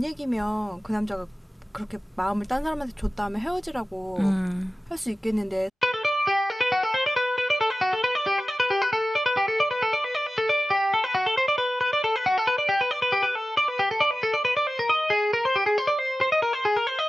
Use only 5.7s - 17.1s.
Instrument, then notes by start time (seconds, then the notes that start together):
clean electric guitar
5.83 B4
5.94 A4
6.05 D5
6.27 G4
6.50 A4
6.61 B4
6.72 F#4
6.83 A4
6.94 C5
7.06 D5
7.16 B4
7.38 B4
7.50 D5
7.61 A4
7.70 B4
7.81 F#4
7.93 A4
8.04 B4
8.15 D5
8.26 G4
8.38 B4
8.48 D5
8.60 B4
8.70 G4
8.82 B4
8.93 A4
9.15 D5
9.26 B4
9.37 G4
9.48 A4
9.60 D5
9.71 B4
9.82 A4
9.93 D5
10.04 B4
10.15 D5
10.27 B4
10.38 A4
10.49 D5
10.70 G4
10.94 A4
11.04 B4
11.15 F#4
11.26 A4
11.37 C5
11.48 D5
11.58 B4
11.81 B4
11.93 D5
12.04 A4
12.16 B4
12.26 F#4
12.38 A4
12.47 B4
12.58 D5
12.69 G4
12.81 B4
12.91 D5
13.02 B4
13.12 G4
13.23 B4
13.35 A4
13.57 D5
13.68 B4
13.79 G4
13.91 A4
14.01 D5
14.11 B4
14.23 A4
14.34 D5
14.45 B4
14.57 D5
14.67 C5
14.79 A#4
14.90 D#5
15.10 G#4
15.33 A#4
15.45 C5
15.56 G4
15.66 G#4
15.78 C5
15.87 D5
15.99 C5
16.21 C5
16.32 D#5
16.42 A#4
16.53 C5
16.65 G#4
16.77 A#4
16.87 C5
16.99 D#5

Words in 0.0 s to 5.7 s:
얘기면 그 남자가 그렇게 마음을 딴 사람한테 줬다 하면 헤어지라고 음. 할수 있겠는데